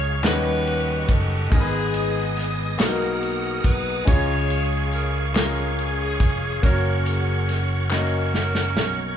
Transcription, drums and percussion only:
0.24 snare loud
0.24 clap medium
0.24 ride medium
0.67 ride soft
1.08 kick loud
1.08 ride soft
1.52 kick loud
1.52 ride medium
1.94 ride medium
2.37 snare soft
2.37 ride soft
2.79 snare loud
2.79 clap medium
2.79 ride medium
3.23 ride soft
3.64 kick loud
3.64 ride soft
4.07 kick loud
4.07 ride medium
4.50 ride medium
4.92 ride soft
5.35 snare loud
5.35 clap medium
5.35 ride medium
5.79 ride soft
6.20 kick loud
6.20 ride soft
6.63 kick loud
6.63 ride medium
7.06 ride medium
7.49 snare soft
7.49 ride soft
7.90 snare medium
7.90 clap medium
8.34 snare medium
8.55 snare medium
8.77 snare loud

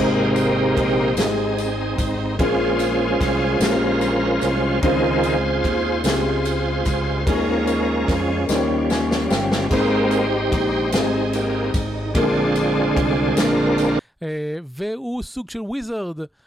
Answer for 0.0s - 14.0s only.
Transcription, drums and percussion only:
0.36 ride soft
0.36 tambourine medium
0.77 kick medium
0.77 ride medium
1.17 snare medium
1.17 ride medium
1.17 tambourine medium
1.58 ride soft
1.58 tambourine medium
1.98 kick medium
1.98 ride medium
1.98 tambourine medium
2.39 kick loud
2.39 ride medium
2.79 ride soft
2.79 tambourine medium
3.21 kick medium
3.21 snare soft
3.21 ride medium
3.61 snare loud
3.61 ride medium
3.61 tambourine loud
4.01 ride soft
4.01 tambourine medium
4.41 ride medium
4.41 tambourine medium
4.83 kick loud
4.83 ride medium
5.23 ride soft
5.23 tambourine medium
5.64 kick loud
5.64 ride medium
6.04 snare loud
6.04 ride medium
6.04 tambourine loud
6.45 ride soft
6.45 tambourine medium
6.85 kick medium
6.85 ride medium
6.85 tambourine medium
7.27 kick loud
7.27 ride medium
7.67 ride soft
7.67 tambourine medium
8.08 kick medium
8.08 snare soft
8.08 ride medium
8.49 snare medium
8.49 tambourine loud
8.90 snare medium
8.90 tambourine medium
9.11 snare medium
9.30 snare loud
9.30 tambourine medium
9.52 snare medium
9.71 kick loud
9.71 crash medium
10.11 ride soft
10.11 tambourine medium
10.52 kick medium
10.52 ride medium
10.92 snare loud
10.92 ride medium
10.92 tambourine medium
11.33 ride soft
11.33 tambourine medium
11.74 kick medium
11.74 ride medium
11.74 tambourine medium
12.15 kick loud
12.15 ride medium
12.55 ride soft
12.55 tambourine medium
12.97 kick loud
12.97 ride medium
13.37 snare loud
13.37 ride medium
13.37 tambourine loud
13.78 ride soft
13.78 tambourine medium

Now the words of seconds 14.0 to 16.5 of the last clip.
אה, והוא סוג של וויזרד,